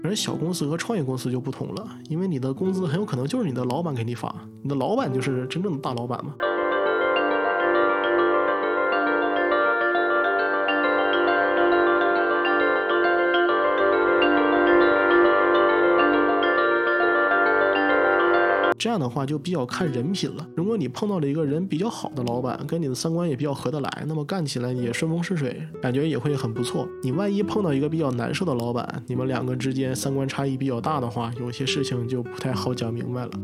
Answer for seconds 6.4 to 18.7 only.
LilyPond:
<<
  \new Staff \with { instrumentName = "Glockenspiel" } { \time 3/4 \key g \minor \tempo 4 = 102 d'''16 r16 c'''16 f'''16 r16 g'''16 d'''16 r16 a'''16 f'''16 r16 a'''16 | d'''16 r16 c'''16 f'''16 r16 g'''16 d'''16 r16 a'''16 f'''16 r16 a'''16 | f'''16 r16 d'''16 g'''16 r16 a'''16 f'''16 r16 c'''16 g'''16 r16 c'''16 | f'''16 r16 d'''16 g'''16 r16 a'''16 f'''16 r16 c'''16 g'''16 r16 c'''16 |
d'''16 r16 c'''16 f'''16 r16 g'''16 d'''16 r16 a'''16 f'''16 r16 a'''16 | d'''16 r16 c'''16 f'''16 r16 g'''16 d'''16 r16 a'''16 f'''16 r16 a'''16 | f'''16 r16 d'''16 g'''16 r16 a'''16 f'''16 r16 c'''16 g'''16 r16 c'''16 | }
  \new Staff \with { instrumentName = "Clean electric guitar" } { \time 3/4 \key g \minor d''16 c''16 d''16 a'16 c''16 f''16 bes'16 f''16 c''16 d''16 bes'16 d''16 | d''16 c''16 d''16 a'16 c''16 f''16 bes'16 f''16 c''16 d''16 bes'16 d''16 | f''16 d''16 f''16 a'16 d''16 g''16 c''16 g''16 d''16 f''16 c''16 f''16 | f''16 d''16 f''16 a'16 d''16 g''16 c''16 g''16 d''16 f''16 c''16 f''16 |
d''16 c''16 d''16 a'16 c''16 f''16 bes'16 f''16 c''16 d''16 bes'16 d''16 | d''16 c''16 d''16 a'16 c''16 f''16 bes'16 f''16 c''16 d''16 bes'16 d''16 | f''16 d''16 f''16 a'16 d''16 g''16 c''16 g''16 d''16 f''16 c''16 f''16 | }
  \new Staff \with { instrumentName = "Marimba" } { \time 3/4 \key g \minor a'16 r16 g'16 a'16 r16 d'16 a'16 r16 f'16 bes'16 r16 f'16 | a'16 r16 g'16 a'16 r16 d'16 a'16 r16 f'16 bes'16 r16 f'16 | a'16 r16 g'16 a'16 r16 d'16 a'16 r16 f'16 c''16 r16 f'16 | a'16 r16 g'16 a'16 r16 d'16 a'16 r16 f'16 c''16 r16 f'16 |
a'16 r16 g'16 a'16 r16 d'16 a'16 r16 f'16 bes'16 r16 f'16 | a'16 r16 g'16 a'16 r16 d'16 a'16 r16 f'16 bes'16 r16 f'16 | a'16 r16 g'16 a'16 r16 d'16 a'16 r16 f'16 c''16 r16 f'16 | }
  \new Staff \with { instrumentName = "Clarinet" } { \time 3/4 \key g \minor f'2.~ | f'2~ f'8. r16 | f'2.~ | f'2~ f'8. r16 |
f'2.~ | f'2~ f'8. r16 | f'2. | }
  \new Staff \with { instrumentName = "Bassoon" } { \clef bass \time 3/4 \key g \minor g,2.~ | g,2. | g,2.~ | g,2. |
g,2.~ | g,2. | g,2. | }
>>